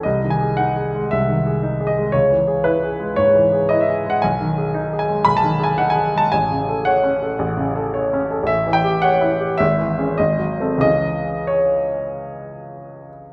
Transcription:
\new Staff \with { instrumentName = "Grand piano" } { \time 4/4 \key cis \minor \tempo 4 = 112 << { dis''8 gis''8 fis''4 e''4. dis''8 | cis''4 b'4 cis''4 dis''16 e''8 fis''16 | gis''4. gis''8 b''16 a''8 gis''16 fis''16 gis''8 a''16 | gis''4 fis''4. r4. |
e''8 g''8 fis''4 e''4 dis''4 | dis''4 cis''2~ cis''8 r8 | } \\ { \tuplet 3/2 { bis,,8 dis8 gis'8 dis'8 gis'8 gis8 bis,,8 dis8 gis'8 dis'8 gis'8 gis8 } | \tuplet 3/2 { cis,8 e8 gis'8 e'8 gis'8 gis8 gis,8 e8 gis'8 e'8 gis'8 gis8 } | \tuplet 3/2 { b,,8 dis8 gis'8 dis'8 gis'8 gis8 b,,8 dis8 gis'8 dis'8 gis'8 gis8 } | \tuplet 3/2 { a,,8 cis8 a'8 cis''8 cis'8 a'8 a,,8 cis8 a'8 cis''8 cis'8 a'8 } |
\tuplet 3/2 { a,,8 e8 g'8 cis''8 e'8 g'8 gis,,8 e8 <cis' gis'>8 gis,,8 fis8 <bis a'>8 } | <cis, e cis' gis'>1 | } >> }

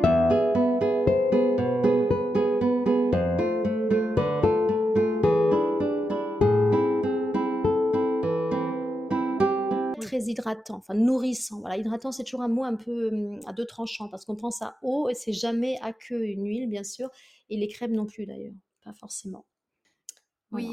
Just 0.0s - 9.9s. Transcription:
<<
  \new Staff \with { instrumentName = "Nylon-string guitar" } { \time 3/4 \key a \minor \tempo 4 = 57 e''4 c''4 b'4 | c''4 b'16 a'8. gis'4 | gis'4 a'4. r8 | }
  \new Staff \with { instrumentName = "Nylon-string guitar" } { \time 3/4 \key a \minor << { r2. | r2. | r2 r8 g'8 | } \\ { e,16 <b gis'>16 b16 <b gis'>8 <b gis'>16 b,16 <b gis'>8 <b gis'>16 b16 <b gis'>16 | f,16 <a f'>16 a16 <a f'>16 d16 <a f'>16 a16 <a f'>16 e16 <d' e'>16 d'16 <d' e'>16 | a,16 <c' e'>16 c'16 <c' e'>8 <c' e'>16 e16 <c' e'>8 <c' e'>16 c'16 <c' e'>16 | } >> }
>>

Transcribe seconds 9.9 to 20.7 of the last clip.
Oui. très hydratant, enfin nourrissant. Voilà, hydratant, c'est toujours un mot un peu, mmh, à 2 tranchants parce qu'on pense à eau et c'est jamais à qu'une huile, bien sûr et les crèmes non plus d'ailleurs, pas forcément. Voilà.